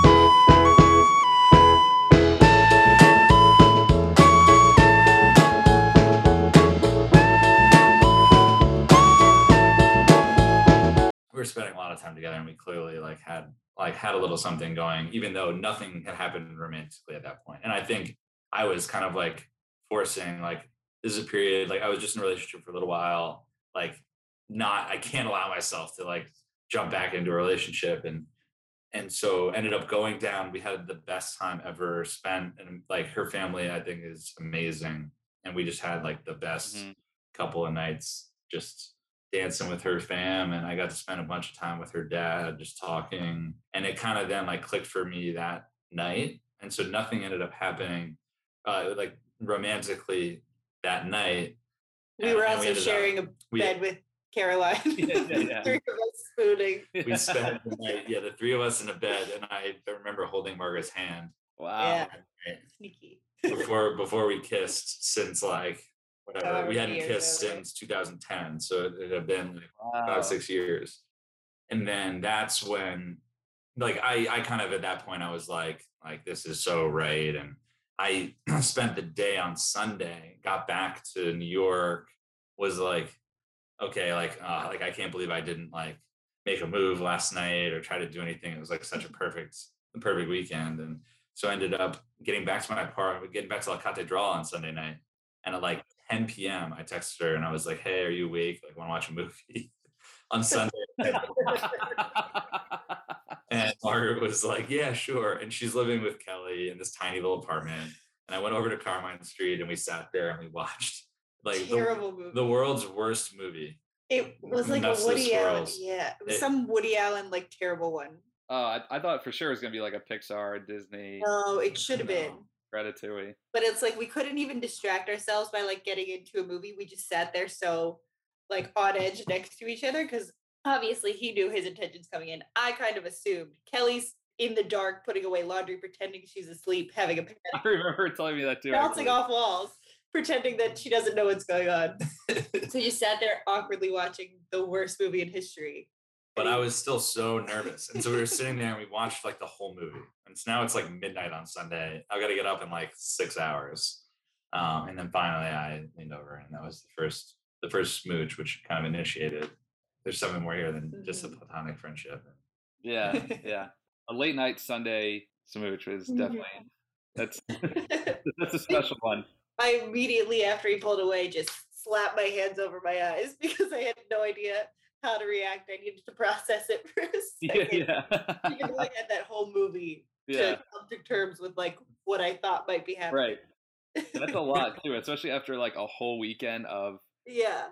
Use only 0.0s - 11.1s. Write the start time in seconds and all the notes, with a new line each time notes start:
0.03 E1 B3 E4 G#4 B4 B5, kick, snare, crash
0.47 E1 B3 E4 G#4 B4 E5, kick, snare
0.65 C#6
0.77 E1 B3 E4 G#4 B4, kick, snare
1.24 B5
1.51 E1 B3 E4 G#4 B4 E5, kick, snare
2.11 E1 B3 E4 G#4 B4 E5, kick, snare, crash
2.40 A1 A2 E4 G#4 A4 C#5 E5 A5, kick, snare, crash, tambourine
2.56 muted conga
2.70 E4 G#4 A4 C#5 E5, ride, tambourine
2.85 B1, high conga
2.99 E4 G#4 A4 C#5 E5, snare, clap, ride, tambourine
3.15 muted fingered electric bass stroke, high conga
3.29 A1 E4 G#4 A4 C#5 E5 B5, kick, ride, tambourine, high conga, low conga
3.59 A2 E4 G#4 A4 C#5 E5, kick, snare, ride, tambourine, muted conga, high conga
3.75 snare, muted conga
3.89 E2 E4 G#4 A4 C#5 E5, kick, ride, tambourine
4.04 high conga
4.17 E2 E4 G#4 A4 C#5 E5 C#6, snare, clap, ride, tambourine, muted conga
4.33 high conga, low conga
4.47 A#1 E4 G#4 A4 C#5 E5, ride, tambourine
4.63 low conga
4.77 A1 A2 E4 G#4 A4 C#5 E5 A5, kick, snare, ride, tambourine
5.06 E4 G#4 A4 C#5 F#5, ride, tambourine
5.22 B1, high conga
5.36 E4 G#4 A4 C#5 E5 G#5, snare, clap, ride, tambourine
5.52 muted fingered electric bass stroke, muted conga, high conga
5.66 A1 E4 G#4 A4 C#5 F#5, kick, ride, tambourine, high conga, low conga
5.95 A2 E4 G#4 A4 C#5 E5, kick, snare, ride, muted conga, high conga
6.11 snare
6.24 E2 E4 G#4 A4 C#5 F#5, kick, ride, tambourine
6.40 high conga
6.53 E2 E4 G#4 A4 C#5 E5, snare, clap, ride, tambourine
6.69 muted conga, high conga, low conga
6.82 A#1 E4 G#4 A4 C#5 E5, ride, tambourine
6.99 low conga
7.12 A1 A2 E4 F#4 A4 C#5 E5 A5, kick, snare, ride, tambourine
7.29 muted conga
7.42 E4 F#4 A4 C#5 E5, ride, tambourine
7.58 B1, high conga
7.71 E4 F#4 A4 C#5 E5, snare, clap, ride, tambourine
7.87 muted fingered electric bass stroke, muted conga, high conga
8.00 A1 E4 F#4 A4 C#5 E5 B5, kick, ride, tambourine, high conga, low conga
8.30 A2 E4 F#4 A4 C#5 F#5, kick, snare, ride, tambourine, high conga
8.47 snare, muted conga
8.60 C#2 E4 F#4 A4 C#5 E5, kick, ride
8.76 high conga
8.89 C#2 E4 F#4 A4 C#5 F#5 C#6, snare, clap, ride, tambourine, muted conga
9.05 muted conga, high conga, low conga
9.19 A#1 E4 F#4 A4 C#5 E5, ride, tambourine
9.35 low conga
9.49 A1 A2 E4 F#4 A4 C#5 E5 A5, kick, snare, ride, tambourine, muted conga
9.77 E4 F#4 A4 C#5 E5, kick, ride, tambourine
9.94 B1, high conga
10.07 E4 F#4 A4 C#5 E5 G#5, snare, clap, ride, tambourine
10.23 muted fingered electric bass stroke, muted conga, high conga
10.36 A1 E4 F#4 A4 C#5 E5, kick, ride, tambourine, high conga, low conga
10.66 A2 E4 F#4 A4 C#5 E5, kick, snare, ride, high conga
10.82 E2, snare, muted conga
10.96 E4 F#4 A4 C#5 F#5, kick, ride, tambourine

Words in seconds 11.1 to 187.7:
we were spending a lot of time together and we clearly like had like had a little something going even though nothing had happened romantically at that point. And I think I was kind of like forcing like this is a period like I was just in a relationship for a little while like not I can't allow myself to like jump back into a relationship. And and so ended up going down. We had the best time ever spent and like her family I think is amazing. And we just had like the best Mhm. couple of nights just dancing with her fam and I got to spend a bunch of time with her dad just talking and it kind of then like clicked for me that night and so nothing ended up happening uh like romantically that night we And- were and also ended up- sharing a we, bed with Caroline. Yeah, yeah, yeah. Three of us spooning. we spent the night yeah the three of us in a bed and I remember holding Margaret's hand wow. Yeah. Sneaky. before before we kissed since like whatever However we hadn't kissed ago. since 2010 so it, had been like Wow. about six years. And then that's when like I I kind of at that point I was like, like this is so right. And I spent the day on Sunday, got back to New York, was like, okay, like uh, like I can't believe I didn't like make a move last night or try to do anything. It was like such a perfect, perfect weekend. And so I ended up getting back to my apartment, getting back to La Catedral on Sunday night. And at like 10 p.m., I texted her and I was like, hey, are you awake? Like, want to watch a movie on Sunday? And Margaret was like, Yeah, sure. And she's living with Kelly in this tiny little apartment. And I went over to Carmine Street and we sat there and we watched like the, movie. the world's worst movie. it was like a Nuts to Woody Allen. swirls. Yeah, it was It- some Woody Allen like terrible one. Oh, I, I thought for sure it was gonna be like a Pixar, Disney, No, it should have No. been. Ratatouille. But it's like we couldn't even distract ourselves by like getting into a movie. We just sat there so like on edge next to each other because obviously he knew his intentions coming in. I kind of assumed Kelly's in the dark, putting away laundry, pretending she's asleep, having a panic, I remember telling me that too. bouncing off walls, pretending that she doesn't know what's going on. so you sat there awkwardly watching the worst movie in history. But I was still so nervous. And so we were sitting there and we watched like the whole movie. And so now it's like midnight on Sunday. I've got to get up in like six hours. Um, and then finally I leaned over and that was the first the first smooch, which kind of initiated. There's something more here than just a Mhm. platonic friendship. Yeah, yeah. A late night Sunday smooch was Mhm. definitely that's that's a special one. I immediately after he pulled away just slapped my hands over my eyes because I had no idea how to react. I needed to process it for a Yeah, second. yeah. Even though I had that whole movie yeah. to come to terms with like what I thought might be happening. Right. That's a lot too, especially after like a whole weekend of Yeah.